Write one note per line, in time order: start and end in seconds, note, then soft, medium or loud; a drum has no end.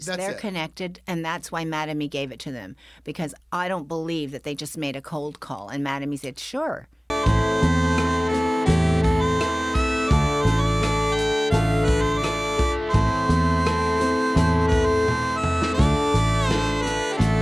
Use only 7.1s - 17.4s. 7.10 7.26 D3 medium
7.10 7.61 A3 medium
7.10 7.26 D4 medium
7.10 7.27 D4 soft
7.10 7.27 F4 soft
7.10 7.26 A4 soft
7.10 7.26 D5 medium
7.24 7.40 A1 medium
7.24 7.61 A2 medium
7.24 9.04 A2 medium
7.24 7.62 E3 medium
7.24 7.62 A3 medium
7.24 7.62 C4 medium
7.24 7.61 E4 medium
7.24 7.60 A4 medium
7.24 8.30 C5 medium
7.24 kick loud
7.24 closed hi-hat medium
7.61 8.47 E2 medium
7.61 8.66 A3 medium
7.61 7.95 A3 soft
7.61 7.96 C4 soft
7.61 7.96 E4 soft
7.61 7.97 A4 soft
7.61 closed hi-hat medium
7.96 8.32 A3 medium
7.96 8.32 C4 medium
7.96 9.02 C4 medium
7.96 8.32 E4 medium
7.96 8.30 A4 medium
7.96 cross-stick loud
7.96 closed hi-hat medium
8.28 9.38 E3 medium
8.28 8.65 A4 medium
8.28 8.67 A4 soft
8.33 8.66 A3 soft
8.33 8.66 C4 soft
8.33 8.66 E4 soft
8.33 closed hi-hat medium
8.66 9.81 E2 medium
8.66 9.38 A2 medium
8.66 9.38 E3 medium
8.66 9.74 A3 medium
8.66 9.38 A3 medium
8.66 9.38 C4 medium
8.66 9.39 E4 medium
8.66 9.00 G4 medium
8.66 9.41 A4 medium
8.70 closed hi-hat medium
9.03 10.10 C4 medium
9.03 9.23 A4 medium
9.03 kick medium
9.03 closed hi-hat medium
9.21 9.76 C5 medium
9.38 10.08 E3 medium
9.38 10.11 A3 medium
9.38 10.10 C4 medium
9.38 10.11 E4 medium
9.38 10.12 A4 medium
9.38 cross-stick loud
9.38 closed hi-hat medium
9.75 10.44 A3 medium
9.75 10.11 E5 medium
9.75 kick medium
9.75 closed hi-hat medium
10.09 10.24 D2 medium
10.09 11.14 D3 medium
10.09 10.46 D3 medium
10.09 10.46 A3 medium
10.09 10.46 D4 medium
10.09 10.46 F4 medium
10.09 10.44 A4 medium
10.09 10.44 D5 medium
10.09 kick loud
10.09 closed hi-hat medium
10.43 11.30 A1 medium
10.43 11.52 A3 medium
10.43 10.81 A4 soft
10.43 10.63 C5 medium
10.43 closed hi-hat soft
10.47 10.81 D4 soft
10.47 10.81 F4 medium
10.61 11.17 D5 loud
10.80 11.53 A3 medium
10.80 11.87 D4 medium
10.80 11.53 D4 medium
10.80 11.53 F4 medium
10.80 11.53 A4 medium
10.80 cross-stick loud
10.80 closed hi-hat medium
11.15 12.22 D3 medium
11.15 11.50 G5 loud
11.15 closed hi-hat medium
11.51 12.65 A1 medium
11.51 12.23 D3 medium
11.51 12.59 A3 medium
11.51 12.22 A3 medium
11.51 12.21 D4 medium
11.51 12.22 F4 medium
11.51 12.24 A4 medium
11.51 11.87 F5 medium
11.51 closed hi-hat medium
11.86 12.94 D4 medium
11.86 12.03 B4 medium
11.86 kick medium
11.86 closed hi-hat medium
12.02 12.13 C5 medium
12.13 12.20 C5 medium
12.18 12.58 A3 medium
12.18 12.73 D5 medium
12.23 12.94 D3 medium
12.23 12.58 D4 medium
12.23 12.57 F4 medium
12.23 12.56 A4 medium
12.23 cross-stick medium
12.23 closed hi-hat medium
12.58 13.31 A3 medium
12.58 12.93 D4 soft
12.58 12.93 F4 soft
12.58 12.93 A4 soft
12.58 kick medium
12.58 closed hi-hat medium
12.90 13.29 A2 medium
12.90 13.29 E3 medium
12.90 13.29 A3 medium
12.90 13.29 C4 medium
12.90 13.28 E4 medium
12.90 14.66 C5 loud
12.94 13.08 A1 medium
12.94 14.72 A2 medium
12.94 13.28 A4 medium
12.94 kick medium
12.94 closed hi-hat medium
13.29 14.14 E2 medium
13.29 13.64 A3 soft
13.29 14.38 A3 medium
13.29 13.64 C4 soft
13.29 13.65 E4 soft
13.29 13.65 A4 soft
13.29 closed hi-hat medium
13.65 14.01 A3 medium
13.65 14.00 C4 medium
13.65 14.72 C4 medium
13.65 13.99 E4 medium
13.65 13.98 A4 medium
13.65 cross-stick loud
13.65 closed hi-hat medium
13.99 15.07 E3 medium
13.99 14.36 A3 soft
13.99 14.36 C4 soft
13.99 14.36 E4 soft
13.99 14.36 A4 soft
13.99 closed hi-hat medium
14.35 15.49 E2 medium
14.35 15.07 A2 medium
14.35 15.07 E3 medium
14.35 15.07 A3 medium
14.35 15.44 A3 medium
14.35 15.07 C4 medium
14.35 15.08 E4 medium
14.35 15.10 A4 medium
14.35 closed hi-hat medium
14.68 14.87 B4 medium
14.68 kick medium
14.73 15.79 C4 medium
14.73 closed hi-hat medium
14.86 15.39 C5 loud
15.08 15.78 E3 medium
15.08 15.77 A3 medium
15.08 15.77 C4 medium
15.08 15.77 E4 medium
15.08 15.78 A4 medium
15.08 high tom medium
15.38 15.73 E5 medium
15.44 16.16 A3 medium
15.44 mid tom medium
15.62 snare medium
15.74 16.13 D3 medium
15.74 16.14 A3 medium
15.74 16.13 D4 medium
15.74 16.12 F4 medium
15.74 16.47 D5 medium
15.78 15.93 D2 medium
15.78 16.84 D3 medium
15.78 16.12 A4 medium
15.78 kick loud
15.78 closed hi-hat medium
16.13 16.99 A1 medium
16.13 17.21 A3 medium
16.13 16.47 D4 soft
16.13 16.49 F4 soft
16.13 16.49 A4 medium
16.13 closed hi-hat medium
16.47 16.85 A3 medium
16.47 16.85 D4 medium
16.47 16.84 F4 medium
16.47 16.82 A4 medium
16.47 16.83 C5 medium
16.47 snare loud
16.47 closed hi-hat medium
16.51 17.41 D4 medium
16.82 17.41 D3 medium
16.82 17.18 F4 soft
16.82 17.18 A4 soft
16.82 17.14 B4 medium
16.86 17.18 D4 soft
16.86 closed hi-hat medium
17.13 17.19 G4 medium
17.17 17.41 A1 medium
17.17 17.41 D3 medium
17.17 17.41 A3 medium
17.17 17.41 D4 medium
17.17 17.41 F4 medium
17.17 17.41 A4 medium
17.17 closed hi-hat medium
17.21 17.41 A3 medium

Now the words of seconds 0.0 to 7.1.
That's They're it. connected, and that's why Mattamy gave it to them because I don't believe that they just made a cold call and Mattamy said, "Sure,